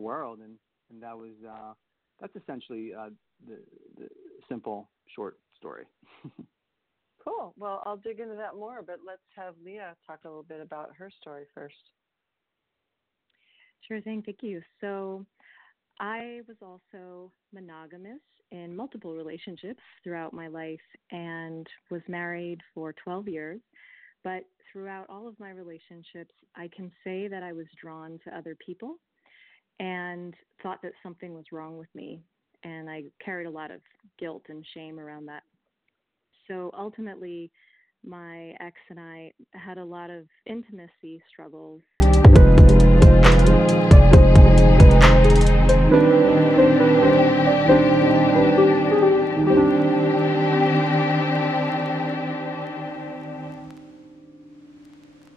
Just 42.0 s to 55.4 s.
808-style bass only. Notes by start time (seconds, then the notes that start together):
Already playing: C2
42.24 G2
42.36 F1
42.58 F1
43.02 F1
43.91 F1
44.13 F1
44.36 F1
44.80 F1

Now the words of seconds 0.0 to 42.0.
world. And and that was uh, that's essentially uh, the the simple short story. Cool. Well, I'll dig into that more, but let's have Lea talk a little bit about her story first. Sure thing. Thank you. So, I was also monogamous in multiple relationships throughout my life and was married for 12 years. But throughout all of my relationships, I can say that I was drawn to other people and thought that something was wrong with me. And I carried a lot of guilt and shame around that. So ultimately, my ex and I had a lot of intimacy struggles